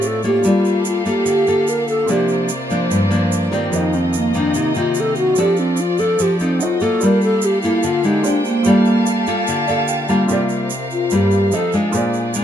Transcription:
Already playing: A2 A3 C4 F4 A4 C5 D5
0.02 shaker
0.07 A4
0.23 A#3 F4 G4 A4, shaker
0.41 G3 A#3 F4 G4 A4 F5, shaker
0.47 F4 D5
0.65 shaker
0.85 F4, shaker
1.06 A#3 F4 G4 A4, shaker
1.25 D3, shaker
1.47 A#3 F4 A4, shaker
1.67 A#4, shaker
1.88 A4, shaker
2.05 C3 C4 F4 G4 C5 D5, shaker
2.09 F3 A#3 D4 G4 A#4 D5
2.28 shaker
2.49 shaker
2.70 F3 A#3 D4, shaker
2.91 G2, shaker
3.10 F3 A#3 D4, shaker
3.32 shaker
3.51 D#3 A#3 C4 F4 G4 A#4 D5, shaker
3.70 F2 F3 F4 G4 A#4 D#5, shaker
3.74 D#4 C5 D#5
3.93 C4, shaker
4.13 shaker
4.18 A#3
4.34 D#3 A#3 C4 D4, shaker
4.54 C3 D#4, shaker
4.75 D#3 A#3 C4 F4, shaker
4.94 shaker
5.00 A4
5.15 F#4, shaker
5.34 C4 F4 A4 C5 D5, shaker
5.38 F3 C4 D4 G4 A4 D5
5.56 C4, shaker
5.77 F4, shaker
5.98 C4 D4 A4, shaker
6.19 F3 G4, shaker
6.39 C4 D#4 A4, shaker
6.59 F#3 F#4 A4 C5 D#5, shaker
6.63 F4
6.80 A#3 F4 A4, shaker
6.99 G3 A#3 F4 G4 A4 F5, shaker
7.05 A#4 D5
7.21 A4, shaker
7.42 G4, shaker
7.62 A#3 E4 F4 A4, shaker
7.83 D3 F4, shaker
8.04 G#3 D4 D#4 G4, shaker
8.23 A#3 D4 F4 G4 C5 D5 G5, shaker
8.27 D4
8.45 A#3, shaker
8.62 G3 F4 A4, shaker
8.66 G3 A#3 F4 G4 A4 D5 F5 A5
8.85 shaker
9.06 shaker
9.27 A#3 F4 A4, shaker
9.47 D3, shaker
9.67 A#3 F4 A4 D5, shaker
9.77 F5
9.88 G5, shaker
10.08 G3 A#3 F4 A5, shaker
10.26 C3 C4 F4 G4 A#4 F5, shaker
10.31 A#4 D5
10.49 shaker
10.70 shaker
10.91 F4, shaker
11.10 G2 G3 A#3 F4, shaker
11.15 G4
11.31 shaker
11.51 F3 C4 D#4 G4 A4 C5 D#5, shaker
11.55 A4
11.72 G#3 D4 F4, shaker
11.91 A#2 A#3 F4 G#4 D5, shaker
11.95 C5 D5
12.14 shaker
12.34 G#3 D4 F4, shaker

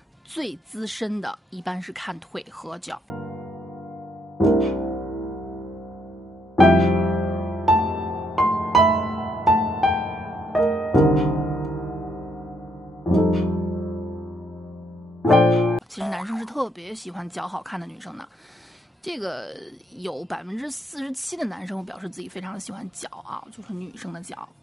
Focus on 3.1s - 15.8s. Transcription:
Already playing: G2 D3 A#3 F4 A#4 F5 F#5
4.40 C2 C3 D4 E4
4.45 A#4
6.58 F2 C3 G3 E4 G4 G5
6.63 E5
7.68 A5
8.38 C6
8.75 E5 B5
9.47 A5
9.83 G5
10.55 A#4 D#5
10.94 C2 C3 D3 D#3 A#4
13.06 F2 F3
13.11 G3 D#4
13.17 A4
15.25 A#2 F3 A4
15.29 D4 C5 D5 G5

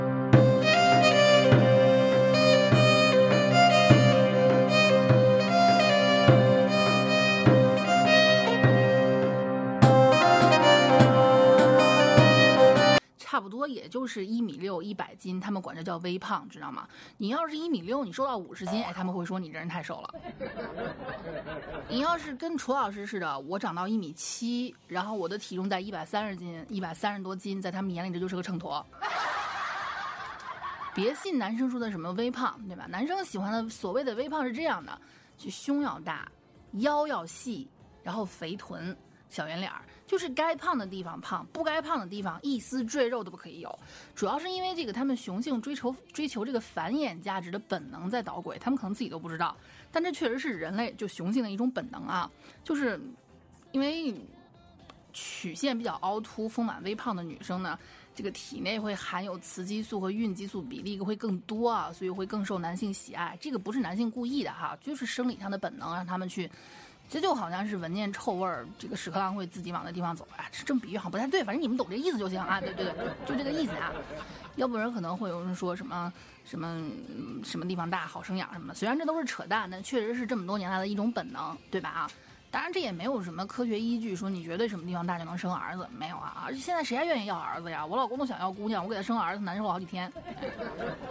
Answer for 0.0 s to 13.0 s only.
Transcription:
Already playing: C3 G3
0.33 C3 G3 C5, frame drum
0.53 frame drum
0.64 D#5
0.73 F5
0.92 frame drum
1.02 D#5
1.12 D5, frame drum
1.44 C5
1.52 C5, frame drum
1.72 frame drum
2.12 frame drum
2.32 D#5, frame drum
2.53 D5
2.72 D#5, frame drum
2.92 frame drum
3.12 C5
3.31 D5, frame drum
3.51 F5, frame drum
3.72 D#5
3.90 D5, frame drum
4.10 C5, frame drum
4.32 C5
4.50 frame drum
4.70 D#5
4.89 C5, frame drum
5.09 C3 G3 C5, frame drum
5.29 frame drum
5.39 D#5
5.49 F5
5.68 frame drum
5.79 D#5
5.88 D5, frame drum
6.28 C5, frame drum
6.47 frame drum
6.69 D#5
6.86 frame drum
7.07 D#5, frame drum
7.46 C5, frame drum
7.66 frame drum
7.77 D#5
7.86 F5
8.05 D#5, frame drum
8.24 frame drum
8.46 A#4
8.63 C5, frame drum
9.22 frame drum
9.82 C3 G3 C4 C5, riq, frame drum
10.02 frame drum
10.11 D#4 D#5
10.20 F4 F5
10.40 riq, frame drum
10.50 D#4 D#5
10.60 D4 D5, frame drum
10.90 C4 C5
10.99 C4 C5, riq, frame drum
11.19 frame drum
11.58 D4, riq, frame drum
11.78 D#4 D#5, frame drum
11.96 D4 D5
12.17 D#4 D#5, riq, frame drum
12.37 frame drum
12.56 C4 C5
12.75 D4 D5, riq, frame drum

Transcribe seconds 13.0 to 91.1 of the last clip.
差不多也就是一米六、一百斤，他们管这叫微胖，知道吗？你要是一米六，你瘦到五十斤，哎，他们会说你这人太瘦了。你要是跟楚老师似的，我长到一米七，然后我的体重在一百三十斤、一百三十多斤，在他们眼里这就是个秤砣。别信男生说的什么微胖，对吧？男生喜欢的所谓的微胖是这样的，就胸要大。腰要细，然后肥臀、小圆脸儿，就是该胖的地方胖，不该胖的地方一丝赘肉都不可以有。主要是因为这个，他们雄性追求追求这个繁衍价值的本能在捣鬼，他们可能自己都不知道，但这确实是人类就雄性的一种本能啊。就是因为曲线比较凹凸、丰满、微胖的女生呢，这个体内会含有雌激素和孕激素比例会更多啊，所以会更受男性喜爱。这个不是男性故意的哈，就是生理上的本能让他们去。这就好像是闻见臭味儿，这个屎壳郎会自己往那地方走啊。这么比喻好像不太对，反正你们懂这意思就行啊。对对对，就这个意思啊。要不然可能会有人说什么什么什么地方大好生养什么的，虽然这都是扯淡，但确实是这么多年来的一种本能，对吧？啊。当然，这也没有什么科学依据，说你绝对什么地方大就能生儿子，没有啊！而且现在谁还愿意要儿子呀？我老公都想要姑娘，我给他生儿子难受了好几天。